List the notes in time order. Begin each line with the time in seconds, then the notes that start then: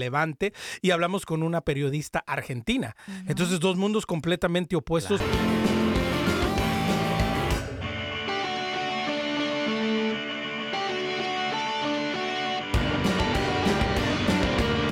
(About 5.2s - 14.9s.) Already playing: F1 A4 A5
5.20 F2 C3 F3 A3 C4 F4
5.31 F1 A3 A4, kick, open hi-hat
5.48 F1, open hi-hat
5.64 F1 F2 C3, snare, open hi-hat
5.69 F3
5.80 F1, open hi-hat
5.94 F1 F3 A3 C4 C5, kick, open hi-hat
5.99 F4
6.11 F1 F2 C3 F3 A3 C4 D4 F4 D5, open hi-hat
6.16 F3
6.25 F1 F4 F5, snare, open hi-hat
6.41 F1 G4 G5, kick, open hi-hat
6.57 A1 A2 E3 A3 C#4, kick, open hi-hat
6.61 A3 E4
6.73 A1, open hi-hat
6.88 A1, snare, open hi-hat
7.04 A1 E3 A3, open hi-hat
7.09 A2
7.19 A1, kick, open hi-hat
7.33 C#2 A2 E3 A3 C#4 E4, open hi-hat
7.51 kick, crash
7.81 D3 A3 D4
7.96 D3 A3 D4
8.11 D3 A3 D4
8.26 D3 A3 D4 G4 G5
8.42 D3 A3 D4 F#4 F#5
8.57 D3 A3 D4
8.73 D3 A3 D4 F#4
8.77 F#5
8.88 D3 A3 D4
9.04 D3 A3 D4
9.09 D5
9.20 D3 A3 D4
9.36 D3 A3 D4 D5
9.51 D3 A3 D4
9.66 D3 A3 D4 A4
9.81 D3 A3 D4
9.97 D3 A3 D4
10.12 D3 A3 D4
10.28 D3 A3 D4
10.43 D3 A3 D4
10.58 D3 A3 D4
10.73 D3 A3 D4 G4 G5
10.89 D3 A3 D4 F#4 F#5
11.04 D3 A3 D4
11.20 D3 A3 D4 F#4 F#5
11.36 D3 A3 D4
11.51 D3 A3 D4 A4 A5
11.66 D3 A3 D4
11.82 D3 A3 D4 D5
11.98 D3 A3 D4
12.13 D3 A3 D4 F#4 F#5
12.29 D3 A3 D4
12.44 D3 A3 D4
12.59 G2 D3 G3
12.73 G1 G2 D3 G3 A#3 D4 A#4, kick, crash
12.90 G1 G2 D3 G3 A#3 D4 A#4
13.04 F#2 G2 D3 G3 A#3 D4, snare, crash
13.08 G3 A#4
13.19 G1 G2 D3 G3 A#3 D4 A4 A#4 A5, kick
13.23 G2 D3 G3
13.34 G1 G2 D3 G3 A#3 G4 G5, kick, crash
13.38 D4 A#4
13.48 G3 A#3 D4 F#4 A#4 F#5
13.52 G2 D3 G3
13.63 G2 D3 G3 G4 G5, snare, crash
13.67 D2 G2 D3 G3 A#3 D4 A#4
13.80 C2 G2 D3 G3 A#3 D4 A#4 G5, kick
13.84 G2 G4
13.94 G1 G2 D3 G3 A#3 D5, kick, crash
13.98 D3 G3 D4 A#4
14.10 G1 G2 D3 G3 A#3 D4 A#4 D#5
14.14 G2 D3 G3 D#4
14.26 G2 D3 G3 A#3 D4 D5, snare, crash
14.30 F#2 D4 A#4
14.42 G1 G2 D3 G3 A#3 D4 A#4 C5, kick
14.46 C4
14.57 D2 G2 D3 G3 A#3 A#4, kick, crash
14.61 D4 A#4
14.74 G2 D3 G3 A#3 D4 A#4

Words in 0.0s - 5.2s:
Levante, y hablamos con una periodista argentina. Entonces, dos mundos completamente opuestos,